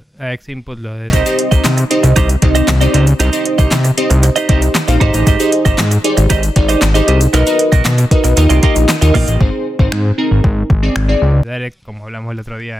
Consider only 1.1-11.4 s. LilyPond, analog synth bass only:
\new Staff \with { instrumentName = "Analog synth bass" } { \clef bass \time 4/4 \key aes \lydian \tempo 4 = 116 c,16 r8 c,16 c8 r16 c,16 c,8 c,8 c,8 des,8 | c,16 r8 c,16 c8 r16 c,8 r16 c,8 r16 bes,,16 aes,,16 a,,16 | aes,,16 r8 aes,,16 aes,8 r16 aes,,16 aes,,8 aes,,8 aes,,8 c,8 | b,,16 r8 b,,16 b,8 r16 b,,16 ees,16 c,16 r16 bes,,16 r16 ees,16 bes,,16 a,,16 |
aes,,16 r8 aes,,16 aes,8 r16 aes,,16 aes,,8 aes,,8 aes,,8 des,8 | }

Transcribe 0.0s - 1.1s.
a Xinput lo de